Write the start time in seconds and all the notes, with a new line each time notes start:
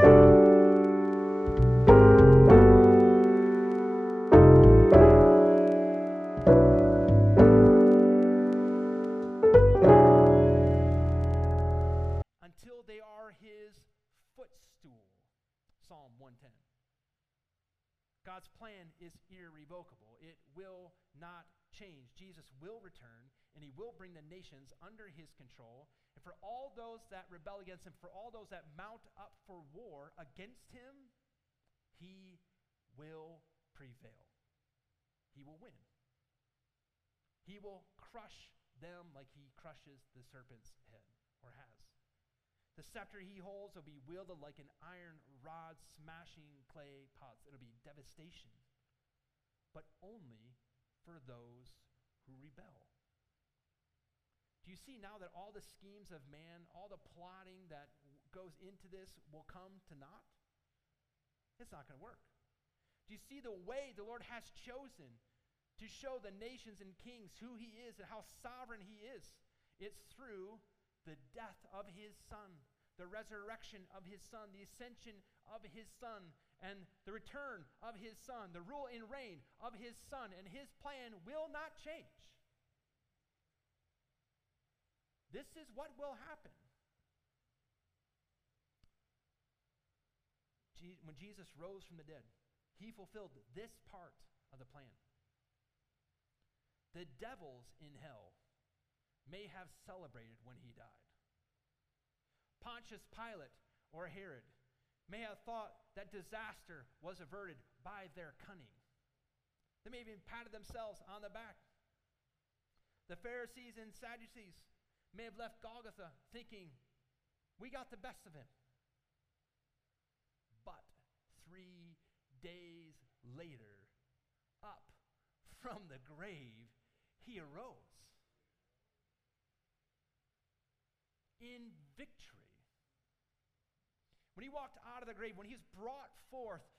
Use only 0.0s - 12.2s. Already playing: D5
0.02 E1 G3 D4 F#4 A4
1.47 muted upright bass stroke
1.57 B1
1.87 G#1 G#3 C4 G4 A#4
2.19 F1
2.47 G1 G3 A#3 F#4 A4
2.55 B3
4.32 F1 G3 D#4 F4 A4
4.63 A1
4.91 E1 F#3 D4 E4 G4
5.01 G#4
6.37 muted upright bass stroke
6.46 B1 F#3 D4 E4 B4
6.78 G#1
7.08 G#1
7.37 A1 G3 B3 D4 A4
9.43 A4
9.54 G1 B4
9.75 G4
9.82 E1 F#3 D4
9.87 E4 G#4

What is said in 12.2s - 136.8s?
until they are his footstool. Psalm 110. God's plan is irrevocable. It will not change. Jesus will return and he will bring the nations under his control. And for all those that rebel against him, for all those that mount up for war against him, he will prevail. He will win. He will crush them like he crushes the serpent's head, or has. The scepter he holds will be wielded like an iron rod smashing clay pots. It'll be devastation, but only for those who rebel. Do you see now that all the schemes of man, all the plotting that goes into this will come to naught? It's not going to work. Do you see the way the Lord has chosen to show the nations and kings who he is and how sovereign he is? It's through the death of his son, the resurrection of his son, the ascension of his son, and the return of his son, the rule and reign of his son, and his plan will not change. This is what will happen. when Jesus rose from the dead, he fulfilled this part of the plan. The devils in hell may have celebrated when he died. Pontius Pilate or Herod may have thought that disaster was averted by their cunning. They may have even patted themselves on the back. The Pharisees and Sadducees may have left Golgotha thinking, we got the best of him. But three days later, up from the grave, he arose. in victory. When he walked out of the grave, when he was brought forth